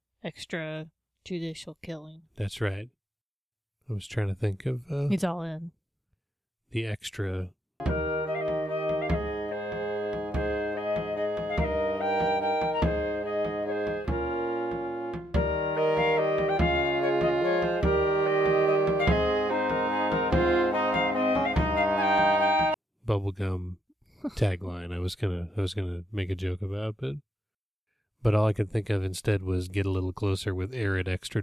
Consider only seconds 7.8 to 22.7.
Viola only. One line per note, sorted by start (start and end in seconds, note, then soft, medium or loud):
7.86 8.26 G4 medium
8.26 8.67 G4 medium
8.69 9.11 G4 medium
9.09 9.51 G#4 medium
9.52 10.32 G#4 medium
10.34 10.74 G#4 medium
10.75 11.15 G#4 medium
11.16 11.59 G#4 medium
11.57 11.99 A#4 medium
12.00 12.40 A#4 medium
12.42 12.84 A#4 medium
12.83 13.23 G#4 medium
13.23 13.64 G#4 medium
13.65 14.07 G#4 medium
14.08 15.12 F4 medium
15.76 16.20 A#4 medium
16.18 16.58 G4 medium
16.58 17.81 F4 loud
17.84 19.06 G4 loud
19.08 19.52 G#4 medium
19.50 20.32 D#4 medium
20.33 20.73 F4 loud
20.74 21.14 D#4 medium
21.14 21.55 C4 medium
21.56 22.74 D#4 loud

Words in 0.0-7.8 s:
extra judicial killing. That's right. I was trying to think of uh, He's all in. the extra